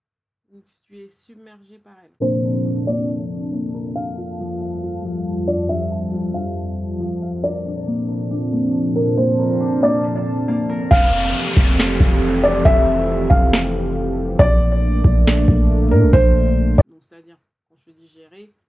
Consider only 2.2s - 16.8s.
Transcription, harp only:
2.20 2.87 A#3 medium
2.20 2.64 D4 medium
2.20 2.44 A#4 medium
2.44 3.74 A#4 medium
2.65 5.45 D4 medium
2.88 3.52 A#3 medium
3.53 5.98 A#3 medium
3.74 5.86 A#4 medium
3.96 4.61 F5 medium
4.18 4.83 F4 medium
4.40 5.03 F3 medium
4.61 6.27 F5 medium
4.83 5.48 F4 medium
5.04 5.69 F3 medium
5.48 6.13 F4 medium
5.70 6.34 F3 loud
5.92 7.37 A5 medium
6.13 8.65 F4 medium
6.35 6.99 F3 medium
7.00 7.49 F3 medium
7.22 8.88 F5 medium
7.43 8.08 A#4 loud
7.66 8.30 D4 medium
7.87 8.52 A#3 medium
8.09 9.39 A#4 medium
8.31 8.96 D4 medium
8.53 9.17 A#3 medium
8.96 9.60 D4 medium
9.17 9.83 A#3 medium
9.39 10.69 A#4 medium
9.60 12.40 D4 medium
9.83 10.48 A#3 medium
10.48 13.70 A#3 medium
10.70 12.82 A#4 medium

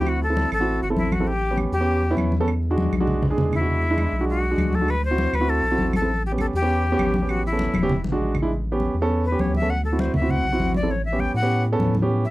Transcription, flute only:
0.00 0.10 G4 medium
0.09 0.23 F#4 medium
0.23 0.51 A4 loud
0.53 0.80 A4 medium
0.83 0.89 F#4 medium
0.97 1.14 E4 medium
1.12 1.29 F#4 medium
1.27 1.57 G4 medium
1.73 2.14 G4 medium
3.54 4.25 E4 medium
4.29 4.76 F#4 medium
4.75 4.92 A4 medium
4.90 5.04 B4 loud
5.05 5.37 C5 loud
5.35 5.51 B4 loud
5.50 5.94 A4 loud
5.96 6.23 A4 medium
6.26 6.32 G4 medium
6.40 6.46 A4 medium
6.55 7.32 G4 loud
7.30 7.45 F#4 medium
7.46 8.01 E4 medium
9.25 9.42 B4 medium
9.41 9.55 C#5 medium
9.55 9.72 E5 medium
9.70 9.84 F#5 medium
9.85 10.02 A4 medium
10.00 10.15 C5 medium
10.15 10.32 E5 medium
10.30 10.75 F#5 medium
10.76 10.92 D5 medium
10.91 11.05 C#5 medium
11.05 11.22 E5 medium
11.20 11.35 G5 medium
11.36 11.63 F#5 medium
12.25 12.30 E5 medium

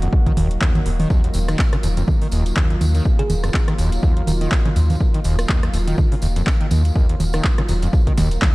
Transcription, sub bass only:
0.37 0.57 D#1 loud
0.86 1.06 D#1 medium
1.35 1.55 D#1 loud
1.83 2.03 D#1 medium
2.32 2.52 D#1 loud
2.81 3.01 D#2 medium
3.30 3.50 D#1 loud
3.78 3.98 D#1 medium
4.27 4.47 D#1 loud
4.76 4.96 D#2 medium
5.25 5.45 D#1 loud
5.74 5.94 D#1 medium
6.22 6.42 D#1 loud
6.71 6.91 D#2 medium
7.20 7.40 D#1 loud
7.69 7.89 D#1 medium
8.17 8.37 D#1 loud

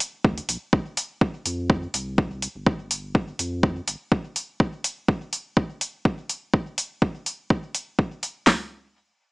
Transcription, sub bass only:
0.24 0.40 D2 medium
0.49 0.57 A#1 medium
0.73 0.81 C2 loud
1.46 1.87 F2 loud
1.94 2.47 C2 medium
2.55 3.32 G1 medium
3.39 3.81 F2 medium
3.88 3.95 G1 medium

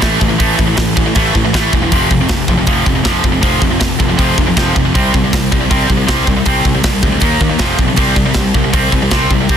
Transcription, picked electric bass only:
0.02 0.17 A1 medium
0.21 0.36 A1 medium
0.40 0.54 A1 loud
0.59 0.74 A1 medium
0.78 0.92 A1 medium
0.96 1.11 A1 medium
1.16 1.30 A1 medium
1.35 1.50 A1 medium
1.54 1.69 A1 loud
1.73 1.87 E1 medium
1.92 2.07 F1 medium
2.11 2.25 F1 medium
2.30 2.44 F1 medium
2.48 2.63 F1 medium
2.67 2.82 F1 medium
2.86 3.01 F1 medium
3.05 3.20 F1 medium
3.23 3.38 F1 medium
3.43 3.57 F1 medium
3.62 3.76 F1 medium
3.81 3.96 F1 medium
4.00 4.14 F1 medium
4.19 4.33 F1 medium
4.38 4.53 F1 medium
4.57 4.71 F1 medium
4.76 4.91 F1 medium
4.95 5.10 C2 medium
5.14 5.29 C2 medium
5.33 5.47 C2 medium
5.52 5.67 C2 medium
5.71 5.85 C2 medium
5.90 6.04 C2 medium
6.09 6.23 C2 medium
6.27 6.42 C2 medium
6.46 6.61 C2 medium
6.65 6.80 C2 medium
6.84 6.99 C2 medium
7.03 7.18 D2 medium
7.22 7.36 D#2 medium
7.41 7.55 D#2 medium
7.60 7.74 F1 medium
7.79 7.93 B1 medium
7.97 8.12 C2 loud
8.16 8.31 C2 medium
8.35 8.50 C2 medium
8.55 8.69 C2 medium
8.73 8.88 C2 medium
8.92 9.07 C2 medium
9.11 9.26 C2 medium
9.31 9.45 C2 medium
9.49 9.57 C2 medium

